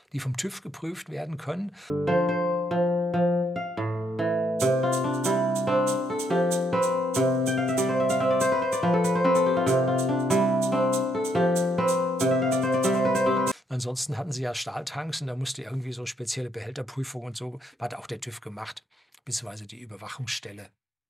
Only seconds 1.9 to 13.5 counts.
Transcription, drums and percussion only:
4.60 shaker
4.93 shaker
5.14 shaker
5.24 shaker
5.56 shaker
5.87 shaker
6.19 shaker
6.51 shaker
6.83 shaker
7.14 shaker
7.46 shaker
7.68 shaker
7.78 shaker
8.09 shaker
8.41 shaker
8.72 shaker
9.04 shaker
9.35 shaker
9.67 shaker
9.99 shaker
10.19 shaker
10.31 shaker
10.62 shaker
10.93 shaker
11.25 shaker
11.56 shaker
11.88 shaker
12.20 shaker
12.52 shaker
12.62 shaker
12.72 shaker
12.83 shaker
12.94 shaker
13.15 shaker
13.47 shaker

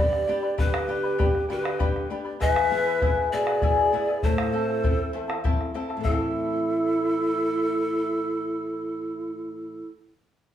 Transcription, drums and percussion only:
0.13 bombo rim
0.59 bombo rim, bombo low
0.74 bombo rim
1.20 bombo rim, bombo low
1.35 bombo rim
1.65 bombo rim
1.80 bombo rim, bombo low
1.96 bombo rim
2.42 bombo rim, bombo low
2.56 bombo rim
3.02 bombo rim, bombo low
3.17 bombo rim
3.47 bombo rim
3.62 bombo rim, bombo low
3.78 bombo rim
4.23 bombo low
4.38 bombo rim
4.84 bombo low
5.30 bombo rim
5.45 bombo rim, bombo low
5.61 bombo rim
5.75 bombo rim
5.90 bombo rim
6.05 bombo low

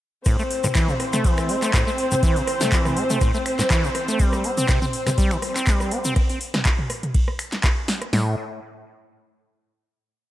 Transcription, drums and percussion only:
0.25 kick, cross-stick, closed hi-hat, ride, shaker
0.39 shaker
0.51 open hi-hat
0.64 cross-stick, closed hi-hat, mid tom, shaker
0.75 kick, clap, closed hi-hat, ride, shaker
0.89 mid tom, shaker
1.00 cross-stick, open hi-hat
1.13 finger snap, snare, closed hi-hat, mid tom, shaker
1.24 kick, closed hi-hat, ride, shaker
1.38 finger snap, cross-stick, shaker
1.49 open hi-hat
1.62 finger snap, clap, closed hi-hat, shaker
1.74 kick, cross-stick, clap, closed hi-hat, ride, shaker
1.88 shaker
1.98 open hi-hat
2.11 closed hi-hat, mid tom, shaker
2.23 kick, closed hi-hat, ride, shaker
2.36 open hi-hat, shaker
2.47 cross-stick, open hi-hat
2.61 snare, closed hi-hat, mid tom, shaker
2.72 kick, clap, closed hi-hat, ride, shaker
2.85 cross-stick, mid tom, shaker
2.97 open hi-hat
3.10 closed hi-hat, mid tom, shaker
3.21 kick, cross-stick, closed hi-hat, ride, shaker
3.34 shaker
3.46 finger snap, open hi-hat
3.59 cross-stick, snare, clap, closed hi-hat, shaker
3.70 kick, clap, closed hi-hat, ride, shaker
3.84 shaker
3.95 cross-stick, open hi-hat
4.08 closed hi-hat, shaker
4.19 kick, closed hi-hat, ride, shaker
4.33 cross-stick, shaker
4.44 open hi-hat
4.57 closed hi-hat, mid tom, shaker
4.68 kick, cross-stick, clap, closed hi-hat, ride, shaker
4.82 mid tom, shaker
4.93 open hi-hat
5.07 finger snap, cross-stick, snare, closed hi-hat, mid tom, shaker
5.18 kick, closed hi-hat, ride, shaker
5.31 finger snap, shaker
5.42 cross-stick, open hi-hat
5.56 finger snap, clap, closed hi-hat, shaker
5.67 kick, clap, closed hi-hat, ride, shaker
5.80 cross-stick, shaker
5.91 open hi-hat
6.05 closed hi-hat, mid tom, shaker
6.16 kick, cross-stick, closed hi-hat, ride
6.29 open hi-hat
6.41 open hi-hat
6.54 cross-stick, snare, closed hi-hat, mid tom
6.65 kick, clap, closed hi-hat, ride
6.79 mid tom
6.90 cross-stick, open hi-hat
7.03 closed hi-hat, mid tom
7.14 kick, closed hi-hat, ride
7.28 cross-stick
7.39 finger snap, open hi-hat
7.52 snare, clap, closed hi-hat
7.64 kick, cross-stick, clap, closed hi-hat, ride
7.88 snare, open hi-hat
8.02 cross-stick, closed hi-hat
8.13 snare, open hi-hat

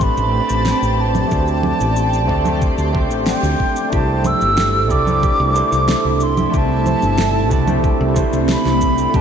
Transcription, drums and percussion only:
0.01 kick, cabasa
0.17 cabasa
0.50 cabasa
0.66 snare, cabasa
0.83 cabasa
1.15 low conga, cabasa
1.31 kick, cabasa
1.48 cabasa
1.63 low conga
1.81 cabasa
1.96 cabasa
2.13 cabasa
2.29 kick
2.46 low conga, cabasa
2.62 kick, cabasa
2.78 cabasa
2.95 kick
3.11 cabasa
3.27 snare, cabasa
3.44 cabasa
3.60 kick
3.76 cabasa
3.92 kick, cabasa
4.24 low conga, cabasa
4.41 cabasa
4.58 snare, cabasa
4.91 kick, cabasa
5.07 low conga, cabasa
5.23 kick, cabasa
5.56 cabasa
5.72 cabasa
5.88 snare, cabasa
6.20 cabasa
6.37 low conga, cabasa
6.54 kick, cabasa
6.86 low conga, cabasa
7.02 cabasa
7.18 snare, cabasa
7.51 kick, cabasa
7.68 low conga, cabasa
7.84 kick, cabasa
8.16 kick, cabasa
8.33 cabasa
8.49 snare, cabasa
8.65 snare
8.81 kick, cabasa
8.98 cabasa
9.14 kick, cabasa

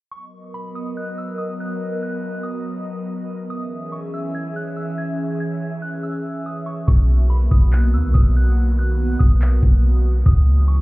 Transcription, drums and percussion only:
6.88 kick
7.51 kick
7.73 clap
8.15 kick
9.20 kick
9.42 clap
9.63 kick
10.26 kick

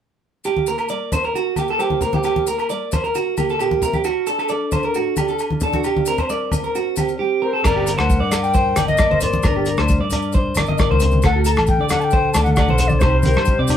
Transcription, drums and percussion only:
0.44 low agogo, maracas
0.56 high conga
0.67 maracas
0.78 low agogo, maracas
0.88 maracas
1.12 high conga, low conga, low agogo, maracas
1.24 maracas
1.36 maracas
1.56 high conga, low agogo, maracas
1.68 maracas
1.79 low agogo, maracas
1.90 high conga
2.01 low conga, maracas
2.13 high conga, maracas
2.23 low agogo, maracas
2.36 high conga
2.47 maracas
2.59 low agogo, maracas
2.69 maracas
2.92 high conga, low conga, low agogo, maracas
3.04 maracas
3.15 maracas
3.37 high conga, low agogo, maracas
3.49 maracas
3.59 low agogo, maracas
3.71 high conga
3.82 low conga, maracas
3.93 high conga, maracas
4.04 low agogo, maracas
4.27 maracas
4.39 low agogo, maracas
4.49 maracas
4.71 high conga, low conga, low agogo, maracas
4.83 maracas
4.94 maracas
5.16 high conga, low agogo, maracas
5.28 maracas
5.39 low agogo, maracas
5.51 high conga
5.60 low conga, maracas
5.73 high conga, maracas
5.84 low agogo, maracas
5.96 high conga
6.06 maracas
6.18 low conga, low agogo, maracas
6.30 maracas
6.51 high conga, low conga, low agogo, maracas
6.64 maracas
6.75 maracas
6.96 high conga, low agogo, maracas
7.08 maracas
7.64 kick, cross-stick, crash, low conga, low agogo, maracas
7.87 closed hi-hat, maracas
7.98 cross-stick, low agogo, maracas
8.10 kick, maracas
8.32 cross-stick, closed hi-hat, low agogo, maracas
8.44 maracas
8.54 kick, maracas
8.76 cross-stick, closed hi-hat, high conga, low agogo, maracas
8.88 high conga, maracas
8.97 kick, cross-stick, low agogo, maracas
9.11 high conga
9.21 closed hi-hat, low conga, maracas
9.33 high conga, maracas
9.43 kick, cross-stick, low conga, low agogo, maracas
9.65 closed hi-hat, maracas
9.77 cross-stick, low agogo, maracas
9.88 kick, maracas
10.10 closed hi-hat, low conga, low agogo, maracas
10.22 maracas
10.32 kick, maracas
10.55 cross-stick, closed hi-hat, high conga, low agogo, maracas
10.66 high conga, maracas
10.78 kick, cross-stick, low agogo, maracas
10.92 high conga
11.00 closed hi-hat, low conga, maracas
11.11 high conga, maracas
11.22 kick, cross-stick, low conga, low agogo, maracas
11.45 closed hi-hat, maracas
11.56 cross-stick, low agogo, maracas
11.67 kick, maracas
11.89 cross-stick, closed hi-hat, low conga, low agogo, maracas
12.01 maracas
12.11 kick, maracas
12.34 cross-stick, closed hi-hat, high conga, low agogo, maracas
12.46 high conga, maracas
12.56 kick, cross-stick, low agogo, maracas
12.69 high conga
12.78 closed hi-hat, low conga, maracas
12.89 high conga, maracas
13.00 kick, cross-stick, low conga, low agogo, maracas
13.23 closed hi-hat, high conga, low conga, maracas
13.34 cross-stick, low agogo, maracas
13.45 kick, maracas
13.67 closed hi-hat, low conga, low agogo, maracas

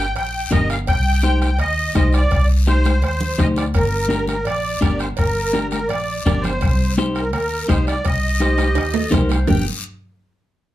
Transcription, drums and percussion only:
0.16 bombo rim, cowbell, long guiro
0.52 bombo low, bombo rim, high conga, low conga, low timbale, short guiro
0.70 bombo rim, short guiro
0.87 bombo low, bombo rim, cowbell, long guiro
1.23 bombo rim, high conga, short guiro
1.42 bombo rim, high conga, short guiro
1.59 bombo rim, cowbell, long guiro
1.94 bombo low, bombo rim, high conga, low timbale, short guiro
2.13 bombo rim, short guiro
2.31 bombo low, bombo rim, cowbell, long guiro
2.66 bombo rim, high conga, short guiro
2.84 bombo rim, high conga, short guiro
3.02 bombo rim, cowbell, long guiro
3.21 low conga
3.38 bombo low, bombo rim, low conga, short guiro
3.56 bombo rim, low conga, short guiro
3.74 bombo low, bombo rim, cowbell, long guiro
4.10 bombo rim, high conga, short guiro
4.27 bombo rim, high conga, short guiro
4.45 bombo rim, cowbell, long guiro
4.81 bombo low, bombo rim, high conga, short guiro
4.99 bombo rim, short guiro
5.17 bombo low, bombo rim, cowbell, long guiro
5.53 bombo rim, high conga, short guiro
5.71 bombo rim, high conga, short guiro
5.89 bombo rim, cowbell, long guiro
6.25 bombo low, bombo rim, high conga, low conga, short guiro
6.44 bombo rim, low conga, short guiro
6.61 bombo low, bombo rim, cowbell, long guiro
6.97 bombo rim, high conga, short guiro
7.15 bombo rim, short guiro
7.33 bombo rim, cowbell, long guiro
7.69 bombo low, bombo rim, high conga, short guiro
7.87 bombo rim, short guiro
8.05 bombo low, bombo rim, cowbell, long guiro
8.41 bombo rim, high conga, short guiro
8.58 bombo rim, high conga, high timbale, short guiro
8.75 bombo rim, cowbell, high timbale, long guiro
8.94 low timbale
9.12 bombo low, bombo rim, high conga, low conga, low timbale, short guiro
9.29 bombo rim, low timbale, short guiro
9.47 bombo low, low conga, low timbale, long guiro

